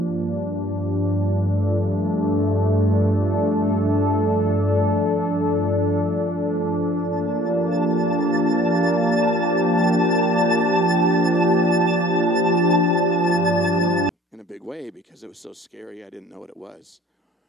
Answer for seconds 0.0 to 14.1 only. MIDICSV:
0, 0, Header, 1, 3, 480
1, 0, Start_track
1, 0, Key_signature, -2, "minor"
1, 0, Tempo, 500000
1, 13528, End_track
2, 0, Start_track
2, 0, Title_t, "Synth texture"
2, 0, Program_c, 0, 99
2, 6463, Note_on_c, 0, 81, 77
2, 13528, Note_off_c, 0, 81, 0
2, 13528, End_track
3, 0, Start_track
3, 0, Title_t, "Analog synth pad"
3, 0, Program_c, 1, 89
3, 0, Note_on_c, 1, 62, 67
3, 0, Note_on_c, 1, 67, 76
3, 40, Note_on_c, 1, 43, 77
3, 471, Note_on_c, 1, 53, 87
3, 1246, Note_on_c, 1, 57, 69
3, 1263, Note_on_c, 1, 69, 83
3, 1986, Note_off_c, 1, 67, 0
3, 6434, Note_off_c, 1, 43, 0
3, 6437, Note_off_c, 1, 57, 0
3, 6764, Note_on_c, 1, 58, 84
3, 7046, Note_on_c, 1, 67, 67
3, 8165, Note_off_c, 1, 69, 0
3, 12788, Note_on_c, 1, 43, 73
3, 12797, Note_off_c, 1, 58, 0
3, 13528, Note_off_c, 1, 43, 0
3, 13528, Note_off_c, 1, 53, 0
3, 13528, Note_off_c, 1, 62, 0
3, 13528, Note_off_c, 1, 67, 0
3, 13528, End_track
0, 0, End_of_file